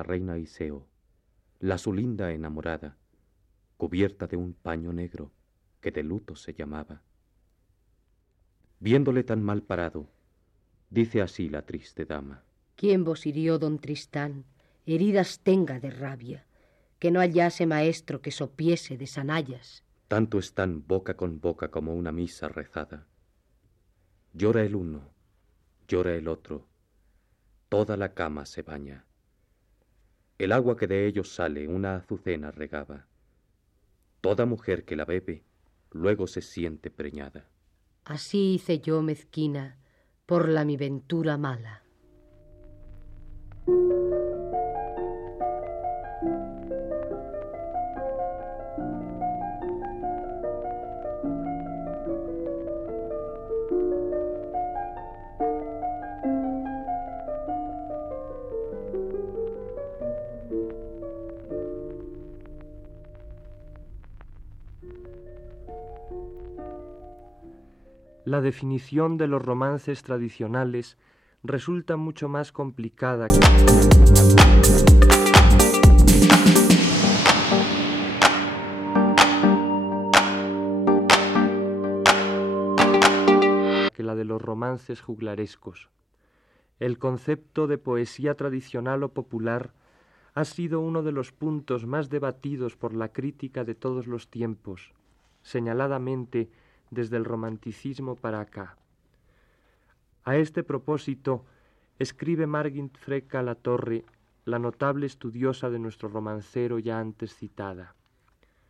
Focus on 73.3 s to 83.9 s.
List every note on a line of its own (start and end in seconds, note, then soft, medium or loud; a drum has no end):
73.30 73.42 G1 loud
73.30 76.75 G3 medium
73.30 76.78 D4 medium
73.30 76.75 G4 medium
73.30 76.75 A#4 medium
73.30 76.80 A#4 medium
73.30 76.76 C5 medium
73.30 76.80 G5 medium
73.30 76.80 A#5 medium
73.30 closed hi-hat medium
73.34 shaker soft
73.43 kick loud
73.43 clap loud
73.43 closed hi-hat medium
73.43 shaker soft
73.58 shaker soft
73.67 74.04 G#1 medium
73.67 73.79 G3 medium
73.67 73.79 A#3 medium
73.67 73.79 D4 medium
73.67 73.79 G4 medium
73.67 cross-stick medium
73.67 open hi-hat loud
73.67 shaker medium
73.82 closed hi-hat medium
73.82 shaker soft
73.91 kick loud
73.91 closed hi-hat medium
73.91 shaker soft
74.06 74.38 G2 loud
74.06 shaker soft
74.15 open hi-hat loud
74.15 shaker medium
74.30 closed hi-hat medium
74.30 shaker soft
74.39 74.86 G1 medium
74.39 kick loud
74.39 clap loud
74.39 closed hi-hat medium
74.39 shaker soft
74.63 cross-stick medium
74.63 open hi-hat loud
74.63 shaker medium
74.78 closed hi-hat medium
74.78 shaker soft
74.87 kick loud
74.87 closed hi-hat medium
74.87 shaker soft
75.02 cross-stick medium
75.02 shaker soft
75.11 75.21 G4 medium
75.11 clap medium
75.11 open hi-hat loud
75.11 shaker medium
75.26 75.32 G4 medium
75.26 closed hi-hat medium
75.26 shaker soft
75.35 75.58 G2 loud
75.35 kick loud
75.35 clap loud
75.35 closed hi-hat medium
75.35 shaker soft
75.50 shaker soft
75.59 75.71 G3 medium
75.59 75.71 A#3 medium
75.59 75.71 D4 medium
75.59 75.69 G4 medium
75.59 75.71 G4 loud
75.59 open hi-hat loud
75.59 shaker medium
75.74 75.80 G4 medium
75.74 closed hi-hat medium
75.74 shaker soft
75.83 76.20 F1 loud
75.83 kick loud
75.83 closed hi-hat medium
75.83 shaker soft
75.98 shaker soft
76.08 snare medium
76.08 open hi-hat loud
76.08 shaker medium
76.22 snare medium
76.22 closed hi-hat medium
76.22 shaker soft
76.31 snare medium
76.31 clap loud
76.31 open hi-hat medium
76.31 shaker soft
76.46 snare medium
76.46 shaker soft
76.55 76.67 G3 medium
76.55 76.67 A#3 medium
76.55 76.67 D4 medium
76.55 76.67 G4 loud
76.55 open hi-hat loud
76.55 shaker medium
76.70 snare medium
76.70 closed hi-hat medium
76.70 shaker soft
76.79 83.89 G3 medium
76.79 83.89 D4 medium
76.79 83.89 G4 medium
76.79 83.89 A#4 medium
76.79 83.89 D5 medium
76.79 downlifter medium
76.95 83.89 A#4 medium
77.03 77.15 G3 medium
77.03 77.15 A#3 medium
77.03 77.15 D4 medium
77.03 77.15 G4 medium
77.26 83.89 G5 medium
77.26 clap loud
77.51 77.63 G3 medium
77.51 77.63 A#3 medium
77.51 77.63 D4 medium
77.51 77.63 G4 medium
77.93 81.36 A#5 medium
78.23 clap loud
78.95 79.12 G3 medium
78.95 79.12 A#3 medium
78.95 79.12 D4 medium
78.95 79.12 G4 loud
79.19 clap loud
79.43 79.54 G3 medium
79.43 79.54 A#3 medium
79.43 79.54 D4 medium
79.43 79.54 G4 medium
80.15 clap loud
80.87 80.98 G3 medium
80.87 80.98 A#3 medium
80.87 80.98 D4 medium
80.87 80.98 G4 medium
81.11 clap loud
81.23 83.89 C6 medium
81.35 81.46 G3 medium
81.35 81.46 A#3 medium
81.35 81.46 D4 medium
81.35 81.47 G4 medium
82.07 clap loud
82.79 82.96 G3 medium
82.79 82.96 A#3 medium
82.79 82.96 D4 medium
82.79 82.89 G4 medium
82.79 82.96 G4 loud
82.79 clap medium
82.94 83.00 G4 medium
83.03 clap loud
83.28 83.39 G3 medium
83.28 83.39 A#3 medium
83.28 83.39 D4 medium
83.28 83.39 G4 loud
83.28 83.37 G4 medium
83.42 83.48 G4 medium
83.52 reverse cymbal medium